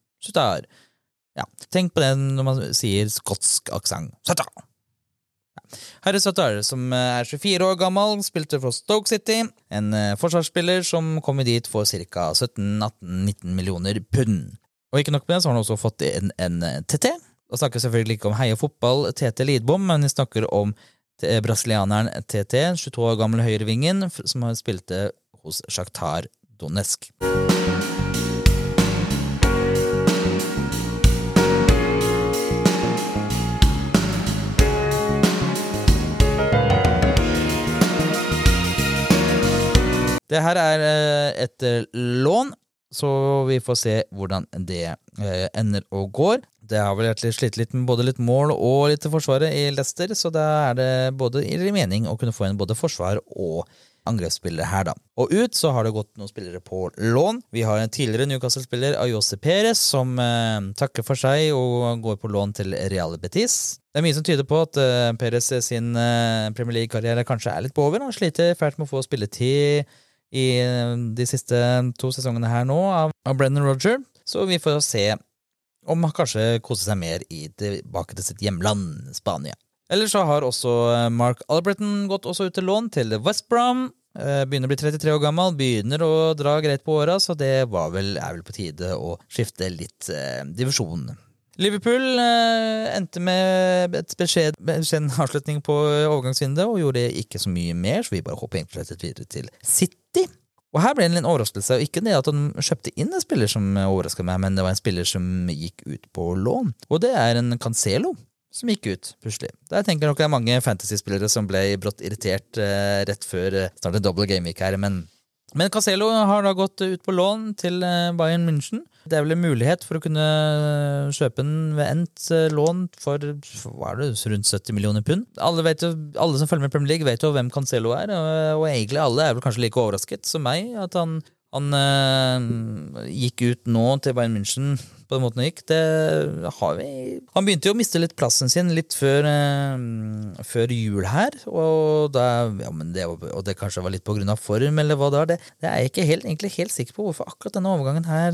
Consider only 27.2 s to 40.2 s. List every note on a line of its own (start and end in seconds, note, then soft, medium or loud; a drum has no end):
27.20 29.38 A#3 medium
27.20 29.39 C#4 medium
27.20 29.39 F#4 medium
27.20 29.43 A#4 medium
27.35 27.46 F#1 medium
27.49 muted fretless electric bass stroke soft
27.49 snare medium
27.49 closed hi-hat medium
27.67 27.78 F#2 medium
27.81 closed hi-hat medium
27.99 28.10 F#1 medium
28.14 28.38 A#1 medium
28.14 closed hi-hat medium
28.46 28.70 F#1 medium
28.46 kick medium
28.46 closed hi-hat medium
28.78 29.03 G#1 medium
28.78 snare loud
28.78 closed hi-hat medium
29.10 29.35 C#2 medium
29.10 closed hi-hat medium
29.42 29.80 F#1 loud
29.42 31.32 A#3 medium
29.42 31.32 C#4 medium
29.42 31.33 F#4 medium
29.42 31.33 A#4 medium
29.42 kick loud
29.42 closed hi-hat medium
29.75 closed hi-hat medium
29.93 30.04 F#1 medium
30.07 snare loud
30.07 closed hi-hat medium
30.25 30.36 F#2 medium
30.39 closed hi-hat medium
30.57 30.68 C#2 medium
30.72 30.96 A#1 medium
30.72 closed hi-hat medium
31.04 31.28 A#1 medium
31.04 kick medium
31.04 closed hi-hat medium
31.36 31.61 F#1 medium
31.36 31.66 A#3 medium
31.36 31.67 C#4 soft
31.36 31.69 F#4 medium
31.36 31.69 A#4 medium
31.36 snare loud
31.36 closed hi-hat medium
31.68 32.30 A#1 medium
31.68 34.22 A#3 medium
31.68 34.23 C#4 medium
31.68 34.23 F4 medium
31.68 34.23 G#4 medium
31.68 kick loud
31.68 closed hi-hat medium
32.01 closed hi-hat medium
32.33 closed hi-hat medium
32.51 32.62 A#1 medium
32.66 snare medium
32.66 closed hi-hat medium
32.83 32.94 A#2 medium
32.97 closed hi-hat medium
33.16 33.26 G#2 medium
33.30 33.54 A#1 medium
33.30 closed hi-hat medium
33.62 33.86 C#2 medium
33.62 kick medium
33.62 closed hi-hat medium
33.94 34.19 G#1 medium
33.94 snare loud
33.94 closed hi-hat medium
34.12 closed hi-hat soft
34.26 34.51 G#1 medium
34.26 closed hi-hat medium
34.58 34.97 C#2 loud
34.58 37.13 G#3 medium
34.58 37.13 C#4 medium
34.58 37.13 F#4 medium
34.58 36.18 G#4 medium
34.58 kick loud
34.58 closed hi-hat medium
34.91 closed hi-hat medium
35.09 35.20 C#2 medium
35.23 muted fretless electric bass stroke soft
35.23 snare loud
35.23 closed hi-hat medium
35.41 35.52 C#3 medium
35.55 closed hi-hat medium
35.74 35.85 G#2 medium
35.74 closed hi-hat soft
35.88 36.12 D#2 medium
35.88 kick medium
35.88 closed hi-hat medium
36.20 36.44 C#2 medium
36.20 36.38 G#4 soft
36.20 36.37 C#5 medium
36.20 kick medium
36.20 closed hi-hat medium
36.38 36.52 A#4 medium
36.38 36.52 D#5 medium
36.52 36.77 C#2 medium
36.52 36.70 B4 medium
36.52 36.70 F5 medium
36.52 high tom soft
36.70 37.01 C#5 medium
36.70 37.01 F#5 medium
36.70 mid tom medium
36.84 37.09 A#1 medium
36.84 mid tom medium
37.02 37.34 G#4 soft
37.02 37.33 C#5 medium
37.02 floor tom medium
37.16 37.55 D#2 medium
37.16 39.06 A#3 medium
37.16 39.07 D#4 medium
37.16 39.07 F4 medium
37.16 39.73 A#4 medium
37.16 39.08 A#4 medium
37.16 39.72 D#5 medium
37.16 39.73 F5 medium
37.16 39.72 D#6 medium
37.16 kick loud
37.16 crash medium
37.35 closed hi-hat medium
37.49 closed hi-hat medium
37.49 tambourine soft
37.67 37.78 D#2 medium
37.67 closed hi-hat soft
37.81 muted fretless electric bass stroke soft
37.81 snare loud
37.81 tambourine medium
37.99 38.10 D#3 medium
37.99 closed hi-hat soft
38.14 closed hi-hat medium
38.14 tambourine soft
38.31 38.42 D#2 medium
38.31 closed hi-hat soft
38.46 38.70 F2 medium
38.46 kick medium
38.46 closed hi-hat medium
38.46 tambourine soft
38.64 closed hi-hat medium
38.78 39.02 C#2 medium
38.78 closed hi-hat medium
38.96 closed hi-hat soft
39.10 39.35 D#2 medium
39.10 39.75 A#3 medium
39.10 39.75 D#4 soft
39.10 39.75 F4 medium
39.10 39.75 C#5 medium
39.10 snare loud
39.10 tambourine medium
39.28 closed hi-hat soft
39.43 39.67 F#1 medium
39.43 open hi-hat medium
39.43 tambourine soft
39.60 closed hi-hat soft
39.74 40.13 B1 loud
39.74 40.18 B3 medium
39.74 40.18 D4 medium
39.74 40.18 F#4 medium
39.74 40.18 B4 medium
39.74 40.18 D5 medium
39.74 40.18 F#5 medium
39.74 40.18 D6 medium
39.74 kick loud
39.74 closed hi-hat medium
39.93 closed hi-hat medium
40.07 closed hi-hat medium
40.07 tambourine soft